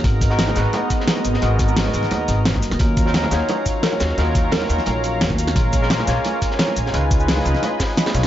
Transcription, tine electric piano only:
X:1
M:4/4
L:1/16
Q:1/4=174
K:Ebm
V:1 name="Tine electric piano"
[A,CEGB]3 [A,CEGB]3 [A,CEGc] z8 z | [A,CEGB]3 [A,CEGB]3 [A,CEGB]8- [A,CEGB]2 | [G,DEFB]3 [G,DEFB]3 [G,DEFd] z8 z | [G,DEFB]3 [G,DEFB]3 [G,DEFB]8- [G,DEFB]2 |
[A,B,DFB]3 [A,B,DFB]3 [A,B,DFd] z8 z | [A,DEFc]3 [A,DEFc]3 [A,DEFc]8 [A,DEFd]2 |]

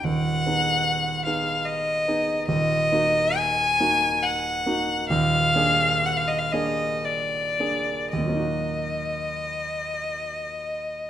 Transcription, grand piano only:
X:1
M:3/4
L:1/8
Q:1/4=66
K:Ebm
V:1 name="Grand piano"
[E,,,E,,] [CEA]2 [CEA]2 [CEA] | [E,,,E,,] [B,EG]2 [B,EG]2 [B,EG] | [E,,,E,,] [B,=DA]2 [B,DA]2 [B,DA] | [E,,B,,G,B,EG]6 |]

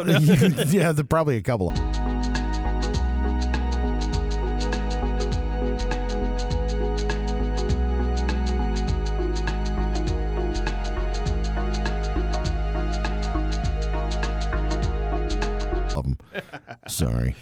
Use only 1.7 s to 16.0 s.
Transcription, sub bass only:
X:1
M:4/4
L:1/16
Q:"Swing 16ths" 1/4=101
K:G#dor
V:1 name="Sub bass" clef=bass
G,,,6 G,,,2 B,,,6 G,,,2 | G,,,6 G,,,4- G,,, F,,,3 F,,,2 | G,,,6 G,,,2 B,,,6 G,,,2 | G,,,6 G,,,4- G,,, F,,,3 F,,,2 |
G,,,6 G,,,2 G,,,6 G,,,2 | G,,,6 G,,,4- G,,, F,,,3 F,,,2 |]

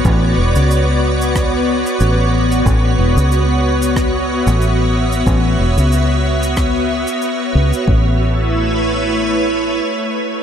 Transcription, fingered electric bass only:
X:1
M:4/4
L:1/16
Q:"Swing 16ths" 1/4=92
K:Bdor
V:1 name="Fingered electric bass" clef=bass
A,,,2 E,,, C,,8 z A,,,4 | A,,,2 E,,, C,,8 A,,,4- A,,, | A,,,2 E,,, C,,8 z3 C,, z | A,,,12 z4 |]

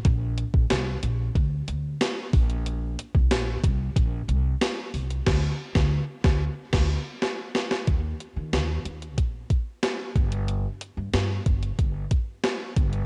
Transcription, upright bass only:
X:1
M:4/4
L:1/16
Q:1/4=92
K:Eb
V:1 name="Upright bass" clef=bass
B,,,3 B,,, C,,2 B,,,2 D,,2 D,,2 z2 B,,,2- | B,,,3 C,, B,,,2 C,,2 B,,,2 C,,2 z2 C,,2 | D,,2 z D,,2 z D,,2 z D,,2 z4 z | E,,2 z E, E,,2 E,,2 B,,,2 z4 G,,,2- |
G,,,2 z G,, G,,2 G,,,2 G,,,2 z4 G,,,2 |]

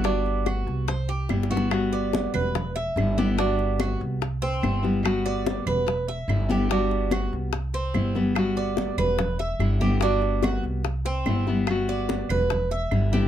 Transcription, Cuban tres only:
X:1
M:4/4
L:1/8
Q:1/4=145
K:G
V:1 name="Cuban tres"
D2 F2 c G2 F | z d2 B2 e2 G | D2 F z2 C2 z | z d2 B2 e2 G |
D2 F z2 C2 z | z d2 B2 e2 G | D2 F z2 C2 z | z d2 B2 e2 G |]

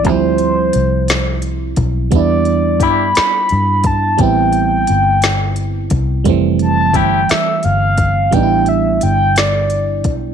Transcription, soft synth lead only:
X:1
M:6/8
L:1/8
Q:3/8=58
K:Am
V:1 name="Soft synth lead"
c4- c z | d2 b3 a | g4- g z | z a g e f2 |
g e g d2 z |]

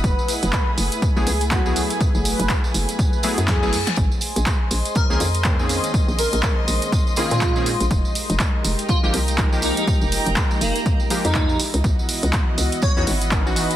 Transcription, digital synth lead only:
X:1
M:4/4
L:1/16
Q:"Swing 16ths" 1/4=122
K:Gblyd
V:1 name="Digital synth lead"
z16 | z16 | z8 B B z6 | z2 B B z6 F6 |
z8 F F z4 E E | z6 B, z4 E3 z2 | z8 d d z6 |]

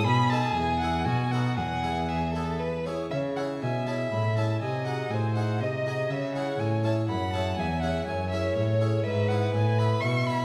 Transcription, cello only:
X:1
M:3/4
L:1/8
Q:1/4=121
K:E
V:1 name="Cello" clef=bass
B,,2 E,,2 B,,2 | E,,4- E,, z | [K:C#m] C,2 B,,2 A,,2 | ^B,,2 A,,2 B,,2 |
C,2 A,,2 F,,2 | E,,2 F,,2 A,,2 | [K:E] G,,2 A,,2 B,,2 |]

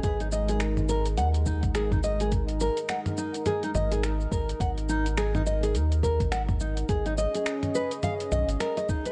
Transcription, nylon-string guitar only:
X:1
M:4/4
L:1/16
Q:"Swing 16ths" 1/4=105
K:C#mix
V:1 name="Nylon-string guitar"
G D d G z2 A z f z D z G D d G | z2 A z f z D z G D d G z2 A z | f z D z G D d G z2 A z f z D z | G D d G z2 B z e z d z A d D B |]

